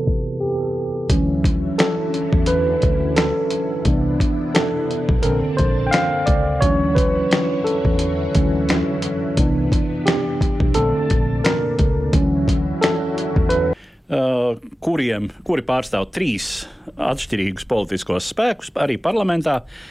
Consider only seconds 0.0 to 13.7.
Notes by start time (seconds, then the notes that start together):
Already playing: C3 E3 B3 F#4 G4 A4 B4
0.06 kick, closed hi-hat
0.41 G4
1.09 D2 D3 E3 F#3 C#4 E4, kick, closed hi-hat
1.44 kick, closed hi-hat
1.79 A4, finger snap, snare, closed hi-hat
2.14 closed hi-hat
2.33 E2, kick
2.46 B4, closed hi-hat
2.82 D2, kick, closed hi-hat
3.16 A4, finger snap, snare, closed hi-hat
3.50 closed hi-hat
3.85 C2 C3 E3 B3 D4 E4, kick, closed hi-hat
4.20 kick, closed hi-hat
4.54 A4, finger snap, snare, closed hi-hat
4.91 closed hi-hat
5.09 B1, kick
5.22 A#1 D3 A#3 C4 A4 A#4 A5, closed hi-hat
5.57 A#1 C5, kick, closed hi-hat
5.87 G5
5.91 F5, finger snap, snare, closed hi-hat
6.26 C#2 D5, kick, closed hi-hat
6.60 D2 D3 E3 F#3 C#4 E4 F#4 C#5, kick, closed hi-hat
6.95 B4, kick, closed hi-hat
7.31 finger snap, snare, closed hi-hat
7.64 A4, closed hi-hat
7.85 E2, kick
7.99 closed hi-hat
8.35 D2 E3 F#3 C#4, kick, closed hi-hat
8.69 finger snap, snare, closed hi-hat
9.02 closed hi-hat
9.37 C2 C3 E3 B3 D4, kick, closed hi-hat
9.72 kick, closed hi-hat
10.06 G4, finger snap, snare, closed hi-hat
10.41 kick, closed hi-hat
10.60 B1, kick
10.74 A#1 A#2 D3 A3 C4 A4 A5, closed hi-hat
10.97 muted fingered electric bass stroke
11.10 A#1, kick, closed hi-hat
11.44 A#4, finger snap, snare, closed hi-hat
11.79 C#2, kick, closed hi-hat
12.12 D2 D3 E3 F#3 C#4 E4 F#4, kick, closed hi-hat
12.48 kick, closed hi-hat
12.81 A4, finger snap, snare, closed hi-hat
13.18 closed hi-hat
13.36 E2, kick
13.49 B4, closed hi-hat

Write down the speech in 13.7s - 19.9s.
Uh, kuriem, kuri pārstāv trīs atšķirīgus politiskos spēkus, arī parlamentā.